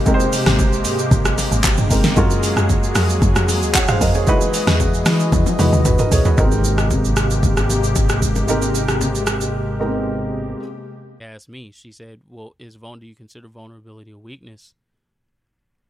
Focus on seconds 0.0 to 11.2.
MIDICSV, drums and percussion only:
0, 0, Header, 1, 2, 480
1, 0, Start_track
1, 0, Key_signature, -4, "major"
1, 0, Tempo, 526316
1, 57, Time_signature, 4, 2, 24, 8
1, 10214, End_track
2, 0, Start_track
2, 0, Title_t, "Drums"
2, 54, Note_on_c, 9, 64, 73
2, 57, Note_on_c, 9, 82, 60
2, 58, Note_on_c, 9, 36, 123
2, 146, Note_off_c, 9, 64, 0
2, 149, Note_off_c, 9, 36, 0
2, 149, Note_off_c, 9, 82, 0
2, 183, Note_on_c, 9, 60, 48
2, 183, Note_on_c, 9, 82, 56
2, 274, Note_off_c, 9, 60, 0
2, 274, Note_off_c, 9, 82, 0
2, 300, Note_on_c, 9, 46, 50
2, 300, Note_on_c, 9, 82, 85
2, 304, Note_on_c, 9, 61, 43
2, 391, Note_off_c, 9, 46, 0
2, 391, Note_off_c, 9, 82, 0
2, 395, Note_off_c, 9, 61, 0
2, 423, Note_on_c, 9, 37, 90
2, 423, Note_on_c, 9, 38, 66
2, 425, Note_on_c, 9, 82, 46
2, 514, Note_off_c, 9, 37, 0
2, 514, Note_off_c, 9, 38, 0
2, 517, Note_off_c, 9, 82, 0
2, 538, Note_on_c, 9, 36, 89
2, 539, Note_on_c, 9, 60, 63
2, 539, Note_on_c, 9, 64, 67
2, 539, Note_on_c, 9, 82, 68
2, 629, Note_off_c, 9, 36, 0
2, 630, Note_off_c, 9, 60, 0
2, 630, Note_off_c, 9, 64, 0
2, 631, Note_off_c, 9, 82, 0
2, 666, Note_on_c, 9, 82, 45
2, 757, Note_off_c, 9, 82, 0
2, 773, Note_on_c, 9, 46, 49
2, 773, Note_on_c, 9, 82, 84
2, 864, Note_off_c, 9, 46, 0
2, 864, Note_off_c, 9, 82, 0
2, 902, Note_on_c, 9, 82, 55
2, 993, Note_off_c, 9, 82, 0
2, 1014, Note_on_c, 9, 64, 75
2, 1016, Note_on_c, 9, 36, 125
2, 1020, Note_on_c, 9, 82, 65
2, 1105, Note_off_c, 9, 64, 0
2, 1107, Note_off_c, 9, 36, 0
2, 1111, Note_off_c, 9, 82, 0
2, 1143, Note_on_c, 9, 82, 59
2, 1144, Note_on_c, 9, 37, 98
2, 1145, Note_on_c, 9, 60, 51
2, 1234, Note_off_c, 9, 82, 0
2, 1235, Note_off_c, 9, 37, 0
2, 1236, Note_off_c, 9, 60, 0
2, 1257, Note_on_c, 9, 61, 79
2, 1261, Note_on_c, 9, 46, 52
2, 1261, Note_on_c, 9, 82, 88
2, 1349, Note_off_c, 9, 61, 0
2, 1352, Note_off_c, 9, 46, 0
2, 1352, Note_off_c, 9, 82, 0
2, 1387, Note_on_c, 9, 82, 58
2, 1478, Note_off_c, 9, 82, 0
2, 1495, Note_on_c, 9, 60, 66
2, 1496, Note_on_c, 9, 39, 95
2, 1498, Note_on_c, 9, 82, 86
2, 1499, Note_on_c, 9, 36, 100
2, 1587, Note_off_c, 9, 60, 0
2, 1588, Note_off_c, 9, 39, 0
2, 1589, Note_off_c, 9, 82, 0
2, 1590, Note_off_c, 9, 36, 0
2, 1618, Note_on_c, 9, 82, 61
2, 1624, Note_on_c, 9, 45, 100
2, 1710, Note_off_c, 9, 82, 0
2, 1715, Note_off_c, 9, 45, 0
2, 1738, Note_on_c, 9, 36, 82
2, 1740, Note_on_c, 9, 46, 53
2, 1740, Note_on_c, 9, 82, 91
2, 1829, Note_off_c, 9, 36, 0
2, 1831, Note_off_c, 9, 46, 0
2, 1831, Note_off_c, 9, 82, 0
2, 1858, Note_on_c, 9, 82, 43
2, 1860, Note_on_c, 9, 38, 64
2, 1864, Note_on_c, 9, 61, 79
2, 1949, Note_off_c, 9, 82, 0
2, 1951, Note_off_c, 9, 38, 0
2, 1955, Note_off_c, 9, 61, 0
2, 1975, Note_on_c, 9, 64, 69
2, 1976, Note_on_c, 9, 82, 64
2, 1978, Note_on_c, 9, 36, 126
2, 2066, Note_off_c, 9, 64, 0
2, 2067, Note_off_c, 9, 82, 0
2, 2069, Note_off_c, 9, 36, 0
2, 2102, Note_on_c, 9, 82, 57
2, 2103, Note_on_c, 9, 60, 50
2, 2193, Note_off_c, 9, 82, 0
2, 2194, Note_off_c, 9, 60, 0
2, 2219, Note_on_c, 9, 46, 47
2, 2219, Note_on_c, 9, 82, 83
2, 2224, Note_on_c, 9, 61, 45
2, 2310, Note_off_c, 9, 46, 0
2, 2310, Note_off_c, 9, 82, 0
2, 2315, Note_off_c, 9, 61, 0
2, 2342, Note_on_c, 9, 37, 89
2, 2345, Note_on_c, 9, 82, 46
2, 2434, Note_off_c, 9, 37, 0
2, 2436, Note_off_c, 9, 82, 0
2, 2458, Note_on_c, 9, 36, 88
2, 2458, Note_on_c, 9, 60, 64
2, 2458, Note_on_c, 9, 64, 66
2, 2459, Note_on_c, 9, 82, 65
2, 2549, Note_off_c, 9, 36, 0
2, 2550, Note_off_c, 9, 60, 0
2, 2550, Note_off_c, 9, 64, 0
2, 2550, Note_off_c, 9, 82, 0
2, 2586, Note_on_c, 9, 82, 45
2, 2677, Note_off_c, 9, 82, 0
2, 2693, Note_on_c, 9, 46, 49
2, 2693, Note_on_c, 9, 82, 84
2, 2694, Note_on_c, 9, 37, 103
2, 2785, Note_off_c, 9, 46, 0
2, 2785, Note_off_c, 9, 82, 0
2, 2786, Note_off_c, 9, 37, 0
2, 2823, Note_on_c, 9, 82, 53
2, 2914, Note_off_c, 9, 82, 0
2, 2934, Note_on_c, 9, 64, 78
2, 2936, Note_on_c, 9, 36, 118
2, 2940, Note_on_c, 9, 82, 71
2, 3025, Note_off_c, 9, 64, 0
2, 3027, Note_off_c, 9, 36, 0
2, 3031, Note_off_c, 9, 82, 0
2, 3063, Note_on_c, 9, 82, 63
2, 3064, Note_on_c, 9, 37, 98
2, 3066, Note_on_c, 9, 60, 55
2, 3155, Note_off_c, 9, 37, 0
2, 3155, Note_off_c, 9, 82, 0
2, 3157, Note_off_c, 9, 60, 0
2, 3178, Note_on_c, 9, 61, 76
2, 3181, Note_on_c, 9, 46, 52
2, 3181, Note_on_c, 9, 82, 90
2, 3269, Note_off_c, 9, 61, 0
2, 3272, Note_off_c, 9, 46, 0
2, 3272, Note_off_c, 9, 82, 0
2, 3307, Note_on_c, 9, 82, 54
2, 3398, Note_off_c, 9, 82, 0
2, 3416, Note_on_c, 9, 60, 68
2, 3417, Note_on_c, 9, 39, 94
2, 3418, Note_on_c, 9, 82, 84
2, 3419, Note_on_c, 9, 36, 101
2, 3507, Note_off_c, 9, 60, 0
2, 3508, Note_off_c, 9, 39, 0
2, 3509, Note_off_c, 9, 82, 0
2, 3510, Note_off_c, 9, 36, 0
2, 3538, Note_on_c, 9, 82, 62
2, 3543, Note_on_c, 9, 37, 98
2, 3543, Note_on_c, 9, 45, 103
2, 3629, Note_off_c, 9, 82, 0
2, 3634, Note_off_c, 9, 37, 0
2, 3635, Note_off_c, 9, 45, 0
2, 3657, Note_on_c, 9, 36, 83
2, 3660, Note_on_c, 9, 46, 54
2, 3660, Note_on_c, 9, 82, 96
2, 3749, Note_off_c, 9, 36, 0
2, 3751, Note_off_c, 9, 46, 0
2, 3751, Note_off_c, 9, 82, 0
2, 3778, Note_on_c, 9, 82, 43
2, 3785, Note_on_c, 9, 61, 76
2, 3870, Note_off_c, 9, 82, 0
2, 3876, Note_off_c, 9, 61, 0
2, 3894, Note_on_c, 9, 64, 73
2, 3896, Note_on_c, 9, 82, 64
2, 3897, Note_on_c, 9, 36, 122
2, 3985, Note_off_c, 9, 64, 0
2, 3987, Note_off_c, 9, 82, 0
2, 3989, Note_off_c, 9, 36, 0
2, 4021, Note_on_c, 9, 60, 49
2, 4022, Note_on_c, 9, 82, 55
2, 4112, Note_off_c, 9, 60, 0
2, 4113, Note_off_c, 9, 82, 0
2, 4139, Note_on_c, 9, 46, 49
2, 4139, Note_on_c, 9, 82, 84
2, 4142, Note_on_c, 9, 61, 42
2, 4230, Note_off_c, 9, 46, 0
2, 4230, Note_off_c, 9, 82, 0
2, 4233, Note_off_c, 9, 61, 0
2, 4263, Note_on_c, 9, 37, 84
2, 4263, Note_on_c, 9, 38, 66
2, 4265, Note_on_c, 9, 82, 46
2, 4354, Note_off_c, 9, 37, 0
2, 4354, Note_off_c, 9, 38, 0
2, 4357, Note_off_c, 9, 82, 0
2, 4377, Note_on_c, 9, 60, 65
2, 4377, Note_on_c, 9, 64, 64
2, 4378, Note_on_c, 9, 36, 84
2, 4379, Note_on_c, 9, 82, 68
2, 4468, Note_off_c, 9, 60, 0
2, 4468, Note_off_c, 9, 64, 0
2, 4469, Note_off_c, 9, 36, 0
2, 4471, Note_off_c, 9, 82, 0
2, 4506, Note_on_c, 9, 82, 45
2, 4597, Note_off_c, 9, 82, 0
2, 4613, Note_on_c, 9, 46, 50
2, 4613, Note_on_c, 9, 82, 88
2, 4614, Note_on_c, 9, 37, 96
2, 4614, Note_on_c, 9, 38, 70
2, 4704, Note_off_c, 9, 46, 0
2, 4704, Note_off_c, 9, 82, 0
2, 4705, Note_off_c, 9, 37, 0
2, 4705, Note_off_c, 9, 38, 0
2, 4742, Note_on_c, 9, 82, 53
2, 4833, Note_off_c, 9, 82, 0
2, 4853, Note_on_c, 9, 64, 78
2, 4855, Note_on_c, 9, 36, 127
2, 4857, Note_on_c, 9, 48, 59
2, 4859, Note_on_c, 9, 82, 70
2, 4944, Note_off_c, 9, 64, 0
2, 4947, Note_off_c, 9, 36, 0
2, 4949, Note_off_c, 9, 48, 0
2, 4951, Note_off_c, 9, 82, 0
2, 4982, Note_on_c, 9, 60, 52
2, 4983, Note_on_c, 9, 48, 54
2, 4984, Note_on_c, 9, 82, 63
2, 5073, Note_off_c, 9, 60, 0
2, 5074, Note_off_c, 9, 48, 0
2, 5076, Note_off_c, 9, 82, 0
2, 5096, Note_on_c, 9, 61, 77
2, 5099, Note_on_c, 9, 47, 73
2, 5103, Note_on_c, 9, 46, 53
2, 5103, Note_on_c, 9, 82, 87
2, 5187, Note_off_c, 9, 61, 0
2, 5190, Note_off_c, 9, 47, 0
2, 5194, Note_off_c, 9, 46, 0
2, 5194, Note_off_c, 9, 82, 0
2, 5223, Note_on_c, 9, 47, 67
2, 5227, Note_on_c, 9, 82, 56
2, 5315, Note_off_c, 9, 47, 0
2, 5319, Note_off_c, 9, 82, 0
2, 5335, Note_on_c, 9, 60, 67
2, 5338, Note_on_c, 9, 45, 84
2, 5338, Note_on_c, 9, 82, 86
2, 5339, Note_on_c, 9, 36, 100
2, 5426, Note_off_c, 9, 60, 0
2, 5429, Note_off_c, 9, 45, 0
2, 5429, Note_off_c, 9, 82, 0
2, 5430, Note_off_c, 9, 36, 0
2, 5459, Note_on_c, 9, 82, 64
2, 5463, Note_on_c, 9, 45, 78
2, 5551, Note_off_c, 9, 82, 0
2, 5554, Note_off_c, 9, 45, 0
2, 5578, Note_on_c, 9, 43, 92
2, 5581, Note_on_c, 9, 46, 53
2, 5581, Note_on_c, 9, 82, 88
2, 5669, Note_off_c, 9, 43, 0
2, 5672, Note_off_c, 9, 46, 0
2, 5672, Note_off_c, 9, 82, 0
2, 5700, Note_on_c, 9, 82, 42
2, 5703, Note_on_c, 9, 43, 90
2, 5704, Note_on_c, 9, 61, 74
2, 5791, Note_off_c, 9, 82, 0
2, 5794, Note_off_c, 9, 43, 0
2, 5795, Note_off_c, 9, 61, 0
2, 5815, Note_on_c, 9, 64, 70
2, 5817, Note_on_c, 9, 82, 64
2, 5818, Note_on_c, 9, 36, 120
2, 5906, Note_off_c, 9, 64, 0
2, 5908, Note_off_c, 9, 82, 0
2, 5909, Note_off_c, 9, 36, 0
2, 5943, Note_on_c, 9, 82, 55
2, 5944, Note_on_c, 9, 60, 49
2, 6034, Note_off_c, 9, 82, 0
2, 6035, Note_off_c, 9, 60, 0
2, 6060, Note_on_c, 9, 82, 81
2, 6065, Note_on_c, 9, 61, 43
2, 6151, Note_off_c, 9, 82, 0
2, 6156, Note_off_c, 9, 61, 0
2, 6184, Note_on_c, 9, 37, 85
2, 6184, Note_on_c, 9, 61, 64
2, 6186, Note_on_c, 9, 82, 44
2, 6275, Note_off_c, 9, 37, 0
2, 6276, Note_off_c, 9, 61, 0
2, 6277, Note_off_c, 9, 82, 0
2, 6299, Note_on_c, 9, 36, 83
2, 6299, Note_on_c, 9, 60, 64
2, 6299, Note_on_c, 9, 64, 64
2, 6301, Note_on_c, 9, 82, 66
2, 6390, Note_off_c, 9, 36, 0
2, 6390, Note_off_c, 9, 60, 0
2, 6390, Note_off_c, 9, 64, 0
2, 6392, Note_off_c, 9, 82, 0
2, 6427, Note_on_c, 9, 82, 46
2, 6518, Note_off_c, 9, 82, 0
2, 6535, Note_on_c, 9, 82, 82
2, 6536, Note_on_c, 9, 37, 96
2, 6627, Note_off_c, 9, 37, 0
2, 6627, Note_off_c, 9, 82, 0
2, 6663, Note_on_c, 9, 82, 52
2, 6754, Note_off_c, 9, 82, 0
2, 6776, Note_on_c, 9, 36, 114
2, 6776, Note_on_c, 9, 64, 75
2, 6781, Note_on_c, 9, 82, 64
2, 6867, Note_off_c, 9, 64, 0
2, 6868, Note_off_c, 9, 36, 0
2, 6872, Note_off_c, 9, 82, 0
2, 6905, Note_on_c, 9, 37, 91
2, 6905, Note_on_c, 9, 82, 56
2, 6906, Note_on_c, 9, 60, 49
2, 6996, Note_off_c, 9, 82, 0
2, 6997, Note_off_c, 9, 37, 0
2, 6997, Note_off_c, 9, 60, 0
2, 7019, Note_on_c, 9, 61, 69
2, 7022, Note_on_c, 9, 82, 85
2, 7110, Note_off_c, 9, 61, 0
2, 7114, Note_off_c, 9, 82, 0
2, 7148, Note_on_c, 9, 82, 54
2, 7239, Note_off_c, 9, 82, 0
2, 7257, Note_on_c, 9, 60, 67
2, 7258, Note_on_c, 9, 82, 85
2, 7259, Note_on_c, 9, 36, 96
2, 7348, Note_off_c, 9, 60, 0
2, 7349, Note_off_c, 9, 82, 0
2, 7350, Note_off_c, 9, 36, 0
2, 7379, Note_on_c, 9, 82, 62
2, 7384, Note_on_c, 9, 37, 92
2, 7471, Note_off_c, 9, 82, 0
2, 7475, Note_off_c, 9, 37, 0
2, 7498, Note_on_c, 9, 36, 80
2, 7501, Note_on_c, 9, 82, 93
2, 7589, Note_off_c, 9, 36, 0
2, 7592, Note_off_c, 9, 82, 0
2, 7620, Note_on_c, 9, 82, 42
2, 7624, Note_on_c, 9, 61, 69
2, 7711, Note_off_c, 9, 82, 0
2, 7715, Note_off_c, 9, 61, 0
2, 7736, Note_on_c, 9, 64, 69
2, 7737, Note_on_c, 9, 82, 58
2, 7827, Note_off_c, 9, 64, 0
2, 7828, Note_off_c, 9, 82, 0
2, 7862, Note_on_c, 9, 82, 53
2, 7864, Note_on_c, 9, 60, 48
2, 7953, Note_off_c, 9, 82, 0
2, 7955, Note_off_c, 9, 60, 0
2, 7980, Note_on_c, 9, 82, 80
2, 7984, Note_on_c, 9, 61, 44
2, 8071, Note_off_c, 9, 82, 0
2, 8075, Note_off_c, 9, 61, 0
2, 8103, Note_on_c, 9, 37, 88
2, 8104, Note_on_c, 9, 61, 65
2, 8105, Note_on_c, 9, 82, 44
2, 8194, Note_off_c, 9, 37, 0
2, 8195, Note_off_c, 9, 61, 0
2, 8197, Note_off_c, 9, 82, 0
2, 8218, Note_on_c, 9, 60, 63
2, 8218, Note_on_c, 9, 64, 63
2, 8220, Note_on_c, 9, 82, 66
2, 8310, Note_off_c, 9, 60, 0
2, 8310, Note_off_c, 9, 64, 0
2, 8311, Note_off_c, 9, 82, 0
2, 8346, Note_on_c, 9, 82, 43
2, 8437, Note_off_c, 9, 82, 0
2, 8453, Note_on_c, 9, 82, 80
2, 8454, Note_on_c, 9, 37, 97
2, 8544, Note_off_c, 9, 82, 0
2, 8545, Note_off_c, 9, 37, 0
2, 8581, Note_on_c, 9, 82, 50
2, 8673, Note_off_c, 9, 82, 0
2, 10214, End_track
0, 0, End_of_file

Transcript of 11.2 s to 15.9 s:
asked me, she said, well, is Vaughn, do you consider vulnerability a weakness?